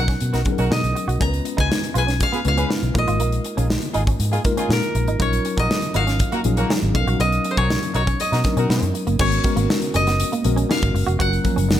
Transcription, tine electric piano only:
Already playing: F#3 B3 C#4 D#4 A#4
0.45 F#3 B3 C#4 D#4 G#4
0.52 A#4
1.20 G#3 B3 C#4 F4 A#4
1.27 B4
2.45 G#3 B3 C#4 E4 B4
2.52 F4
2.94 G#3 A#3 D#4 F4 A#4
4.44 G#3 A#3 D#4 F4 A#4
5.19 F#3 C#4 D#4 F4 A#4
6.45 F#3 C#4 D#4 F4 G#4
6.94 F#3 B3 C#4 D#4 A4
7.01 A#4
8.44 F#3 B3 C#4 D4 A#4
8.51 D#4
9.20 G#3 B3 C#4 F#4 A#4
9.44 G#3 B3 C#4 F#4 A#4
10.45 G#3 B3 C#4 F#4 A#4
11.19 F#3 A#3 C#4 F4 A#4
11.45 F3 F#3 A#3 C#4 A#4

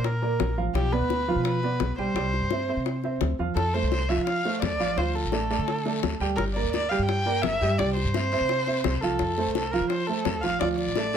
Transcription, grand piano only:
Already playing: A#3 A#4 D5
0.22 A#3 A#4 D5
0.58 F3 F4 F5
0.93 B3 B4 D5
1.28 F3 F4 F5
1.64 B3 B4 D5
1.98 G3 G4 G5
2.16 G3 G4 G5
2.51 C4 C5 E5
2.69 C4 C5 E5
3.04 C4 C5 E5
3.39 F3 F4 F5
3.75 A3 A4 C5
4.10 F3 F4 F5
4.45 A3 A4 C5
4.80 F3 F4 F5
4.98 F3 F4 F5
5.32 A3 A4 D5
5.50 A3 A4 D5
5.85 A3 A4 D5
6.21 G3 G4 G5
6.56 A#3 A#4 D5
6.91 G3 G4 G5
7.26 A#3 A#4 D5
7.61 G3 G4 G5
7.79 G3 G4 G5
8.14 C4 C5 E5
8.33 C4 C5 E5
8.67 C4 C5 E5
9.03 F3 F4 F5
9.38 A3 A4 C5
9.73 F3 F4 F5
10.09 A3 A4 C5
10.43 F3 F4 F5
10.61 F3 F4 F5
10.97 A3 A4 D5

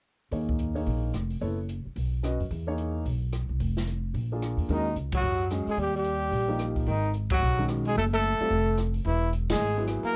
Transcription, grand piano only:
0.32 A#3 D#4 G#4 C#5
0.75 A#3 D#4 G#4 C#5
1.41 B3 E4 A4 C#5
2.23 C#4 F#4 B4 D#5
2.67 A#3 D#4 G#4 C#5
4.32 A#3 D4 F4 G#4
4.70 G#3 C#4 F#4 A#4
5.51 G#3 C#4 F#4 G#4
6.48 F3 A#3 D#4 G4
7.58 D#3 G#3 C#4 F#4
8.41 G3 C4 F4 A4
9.77 F#3 B3 E4 G#4

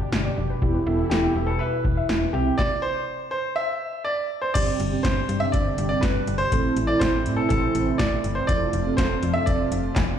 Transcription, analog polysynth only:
0.62 B3 E4 G4
0.86 B3 E4 A4
2.34 C4 E4 G4
4.55 C4 D4 G4
4.92 C4 D4 G4
5.41 C4 D4 G4
6.52 C4 E4 A4
6.89 C4 E4 A4
7.38 C4 E4 C5
8.49 C4 F4 A4
8.86 C4 F4 A4
9.35 C4 F4 A4

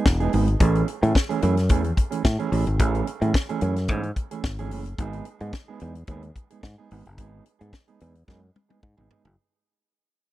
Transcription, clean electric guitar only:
0.07 muted clean electric guitar stroke
0.20 G#3 B3 D#4 G#4
0.33 G#3 B3 D#4 G#4
0.49 muted clean electric guitar stroke
0.61 E3 A3 C#4 G#4
0.88 muted clean electric guitar stroke
1.04 E3 A3 C#4 G#4
1.15 muted clean electric guitar stroke
1.29 E3 A3 C#4 G#4
1.42 E3 A3 C#4 G#4
1.58 muted clean electric guitar stroke
1.70 E3 A3 C#4 G#4
1.84 muted clean electric guitar stroke
1.97 muted clean electric guitar stroke
2.11 E3 A3 C#4 G#4
2.26 muted clean electric guitar stroke
2.39 E3 A3 C#4 G#4
2.51 E3 A3 C#4 G#4
2.66 muted clean electric guitar stroke
2.79 E3 A3 C#4 G#4
3.08 muted clean electric guitar stroke
3.22 E3 A3 C#4 G#4
3.35 muted clean electric guitar stroke
3.49 E3 A3 C#4 G#4
3.62 E3 A3 C#4 G#4
3.77 muted clean electric guitar stroke
3.89 E3 A3 C#4 G#4
4.04 muted clean electric guitar stroke
4.17 muted clean electric guitar stroke
4.31 E3 A3 C#4 G#4
4.59 E3 A3 C#4 G#4
4.72 E3 A3 C#4 G#4
4.87 muted clean electric guitar stroke
5.00 G#3 B3 D#4 G#4
5.27 muted clean electric guitar stroke
5.41 G#3 B3 D#4 G#4
5.56 muted clean electric guitar stroke
5.68 G#3 B3 D#4 G#4
5.81 G#3 B3 D#4 G#4
5.96 muted clean electric guitar stroke
6.09 G#3 B3 D#4 G#4
6.24 muted clean electric guitar stroke
6.36 muted clean electric guitar stroke
6.51 G#3 B3 D#4 G#4
6.78 G#3 B3 D#4 G#4
6.91 G#3 B3 D#4 G#4
7.06 muted clean electric guitar stroke
7.18 G#3 B3 D#4 G#4
7.59 G#3 B3 D#4 G#4
7.74 muted clean electric guitar stroke
7.88 G#3 B3 D#4 G#4
8.01 G#3 B3 D#4 G#4
8.28 G#3 B3 D#4 G#4
8.42 muted clean electric guitar stroke
8.55 muted clean electric guitar stroke
8.69 G#3 B3 D#4 G#4
8.82 muted clean electric guitar stroke
8.97 G#3 B3 D#4 G#4
9.10 G#3 B3 D#4 G#4
9.25 muted clean electric guitar stroke

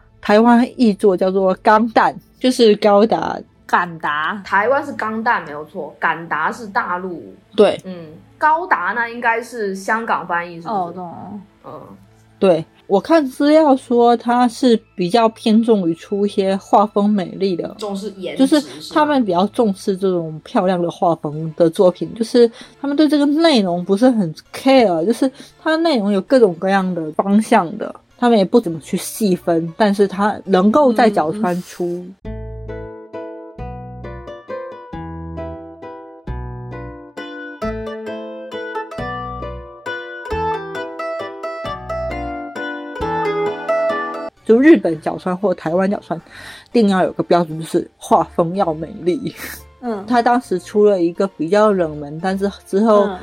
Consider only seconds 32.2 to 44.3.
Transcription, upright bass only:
32.25 A1
33.58 B1
34.93 E2
36.27 B1
37.64 A1
38.99 B1
40.32 E2
41.66 B1
43.00 E2

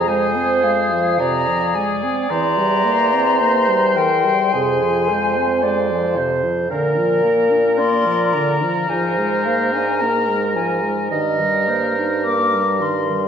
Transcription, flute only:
0.08 G#5
0.64 F5
1.20 A#5
1.75 G#5
2.30 A#5
3.96 G5
4.53 G#5
7.78 C6
8.33 A#5
8.89 G#5
9.45 F5
9.73 G#5
10.01 A#5
10.56 G#5
12.24 D6
12.82 C6

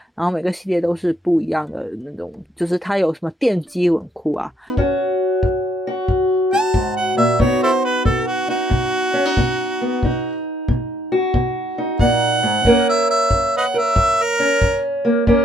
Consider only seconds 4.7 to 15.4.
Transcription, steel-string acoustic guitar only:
Already playing: F#4
4.77 F#2 C#4 F#4
5.43 F#2
5.87 F#4
6.09 F#2
6.53 F#4
6.74 G#2
7.17 A#2
7.39 B2 B3 D#4 F#4
8.05 B2
8.48 D#4
8.70 B2
9.14 C#4
9.25 D#4
9.37 B2
9.81 B3
10.03 B2 D#4
10.68 B2
11.12 F#4
11.34 B2
11.78 D#4
12.00 A#2
12.43 G#2
12.65 F#2 A#3 C#4 A#4
13.31 F#2
13.74 A#4
13.96 F#2
14.40 C#4
14.62 F#2
15.05 A#3
15.27 F#2 A#3 C#4 A#4

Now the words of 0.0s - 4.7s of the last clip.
然后每个系列都是不一样的那种，就是它有什么电机文库啊，